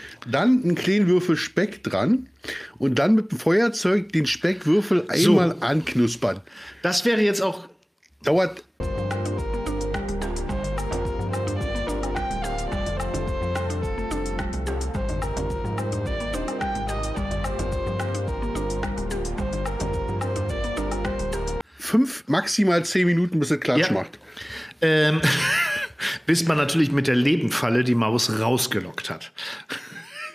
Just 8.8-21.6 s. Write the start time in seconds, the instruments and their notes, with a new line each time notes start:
Already playing: analog synth bass G1, analog synth pad D3 G3 A#3 F4 G4, felt piano G3 C4 F4 A#4, kamancheh C5
8.83 kick, shaker
8.97 analog synth bass G2, synth pluck F3, shaker
9.10 felt piano G3 C4 F4 A#4, snare, low woodblock, shaker
9.25 synth pluck D4, open hi-hat, darbuka ka, shaker
9.38 analog synth bass G1, kamancheh A#4, kick, shaker
9.54 synth pluck A#3, shaker
9.65 analog synth bass G1, felt piano G3 C4 F4 A#4, synth pluck D4, darbuka ka, shaker
9.81 open hi-hat, darbuka tek, shaker
9.94 synth pluck G3, kick, snare, shaker
10.08 analog synth bass D1, synth pluck G3, open hi-hat, darbuka ka, shaker
10.21 felt piano G3 C4 F4 A#4, synth pluck G4, darbuka tek, shaker
10.36 open hi-hat, darbuka ka, shaker
10.49 analog synth bass G1, synth pluck G3, kamancheh C5, kick, darbuka tek, shaker
10.64 synth pluck D3, open hi-hat, shaker
10.77 kamancheh A#4, low woodblock, shaker
10.91 analog synth bass G1, synth pluck D3, felt piano G3 C4 F4 A#4, open hi-hat, darbuka tek, darbuka dum, shaker
11.05 kick, shaker
11.19 analog synth bass G2, synth pluck F3, darbuka ka, shaker
11.32 felt piano G3 C4 F4 A#4, kamancheh C5, low woodblock, shaker
11.47 synth pluck D4, open hi-hat, darbuka ka, darbuka dum, shaker
11.59 analog synth bass G1, felt piano G3 C4 F4 A#4, kamancheh D5, kick, shaker
11.75 synth pluck A#3, open hi-hat, shaker
11.87 analog synth bass G1, felt piano G3 C4 F4 D5, synth pluck D4, kamancheh A#4, darbuka tek, shaker
12.02 felt piano G3 C4 F4 A#4, open hi-hat, low woodblock, shaker
12.14 synth pluck G3, kamancheh G5, kick, snare, shaker
12.30 analog synth bass D1, synth pluck G3, open hi-hat, darbuka ka, shaker
12.42 synth pluck G4, kamancheh F5, darbuka tek, shaker
12.58 open hi-hat, darbuka ka, shaker
12.70 analog synth bass F1, analog synth pad C3 F3 A3 A4, synth pluck G3, kamancheh D5, kick, darbuka tek, shaker
12.86 synth pluck D3, open hi-hat, darbuka dum, shaker
12.98 kamancheh C5, low woodblock, shaker
13.14 analog synth bass F1, synth pluck D3, felt piano G3 C4 F4 A4, open hi-hat, darbuka tek, darbuka dum, shaker
13.28 kick, shaker
13.41 analog synth bass F2, synth pluck F3, shaker
13.55 felt piano G3 C4 F4 A4, snare, low woodblock, shaker
13.70 synth pluck D4, open hi-hat, darbuka ka, shaker
13.82 analog synth bass F1, kamancheh A4, kick, shaker
13.98 synth pluck A3, shaker
14.10 analog synth bass F1, felt piano G3 C4 F4 A4, synth pluck D4, shaker
14.26 open hi-hat, darbuka tek, shaker
14.39 synth pluck G3, kick, snare, shaker
14.53 analog synth bass C2, synth pluck G3, open hi-hat, darbuka ka, shaker
14.66 felt piano G3 C4 F4 A4, synth pluck G4, darbuka tek, shaker
14.81 open hi-hat, darbuka ka, shaker
14.94 analog synth bass G#1, synth pluck G3, analog synth pad G3 D#4 G4, kamancheh C5, kick, darbuka tek, shaker
15.09 synth pluck D3, open hi-hat, darbuka dum, shaker
15.22 kamancheh A#4, low woodblock, shaker
15.36 analog synth bass G#1, synth pluck D3, felt piano G3 C4 F4 A#4, open hi-hat, darbuka tek, darbuka dum, shaker
15.50 kick, shaker
15.64 analog synth bass G#2, synth pluck F3, darbuka ka, shaker
15.77 felt piano G3 C4 F4 A#4, kamancheh C5, low woodblock, shaker
15.92 synth pluck D4, open hi-hat, darbuka ka, darbuka dum, shaker
16.05 analog synth bass G#1, felt piano G3 C4 F4 A#4, kamancheh D5, kick, shaker
16.20 synth pluck A#3, open hi-hat, shaker
16.33 analog synth bass D#1, felt piano G3 C4 F4 D#5, synth pluck D4, kamancheh C5, darbuka tek, shaker
16.46 felt piano G3 C4 F4, open hi-hat, low woodblock, shaker
16.50 felt piano A#4
16.61 synth pluck G3, kamancheh G5, kick, snare, shaker
16.75 analog synth bass G#1, synth pluck G3, open hi-hat, darbuka ka, shaker
16.89 synth pluck G4, kamancheh D#5, darbuka tek, shaker
17.03 open hi-hat, darbuka ka, shaker
17.16 analog synth bass G1, analog synth pad D3 A#3 F4, synth pluck G3, kamancheh D5, kick, darbuka tek, shaker
17.31 synth pluck D3, open hi-hat, darbuka dum, shaker
17.44 kamancheh C5, low woodblock, shaker
17.58 analog synth bass G1, synth pluck D3, felt piano G3 C4 F4 A#4, open hi-hat, darbuka tek, darbuka dum, shaker
17.72 kick, shaker
17.86 analog synth bass G2, synth pluck F3, shaker
17.98 felt piano G3 C4 F4 A#4, snare, low woodblock, shaker
18.15 synth pluck D4, open hi-hat, darbuka ka, shaker
18.28 analog synth bass G1, kamancheh A#4, kick, shaker
18.42 synth pluck A#3, shaker
18.54 analog synth bass G1, felt piano G3 C4 F4 A#4, synth pluck D4, darbuka ka, shaker
18.70 open hi-hat, darbuka tek, shaker
18.83 synth pluck G3, kick, snare, shaker
18.97 analog synth bass D1, synth pluck G3, open hi-hat, darbuka ka, shaker
19.09 felt piano G3 C4 F4 A#4, synth pluck G4, darbuka tek, shaker
19.25 open hi-hat, darbuka ka, shaker
19.38 analog synth bass G1, synth pluck G3, kamancheh C5, kick, darbuka tek, shaker
19.53 synth pluck D3, open hi-hat, shaker
19.66 kamancheh A#4, low woodblock, shaker
19.79 analog synth bass G1, synth pluck D3, felt piano G3 C4 F4 A#4, open hi-hat, darbuka tek, darbuka dum, shaker
19.94 kick, shaker
20.08 analog synth bass G2, synth pluck F3, darbuka ka, shaker
20.20 felt piano G3 C4 F4 A#4, kamancheh C5, low woodblock, shaker
20.36 synth pluck D4, open hi-hat, darbuka ka, darbuka dum, shaker
20.48 analog synth bass G1, felt piano G3 C4 F4 A#4, kamancheh D5, kick, shaker
20.64 synth pluck A#3, open hi-hat, shaker
20.76 analog synth bass G1, felt piano G3 C4 F4 D5, synth pluck D4, kamancheh A#4, darbuka tek, shaker
20.89 felt piano G3 C4 F4, open hi-hat, low woodblock, shaker
20.93 felt piano A#4
21.05 synth pluck G3, kamancheh C5, kick, snare, shaker
21.19 analog synth bass D1, synth pluck G3, open hi-hat, darbuka ka, shaker
21.33 synth pluck G4, kamancheh A#4, darbuka tek, shaker
21.48 open hi-hat, darbuka ka, shaker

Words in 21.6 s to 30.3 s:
fünf, maximal zehn Minuten, bis es Klatsch Ja. macht. Ähm, bis man natürlich mit der Lebenfalle die Maus rausgelockt hat.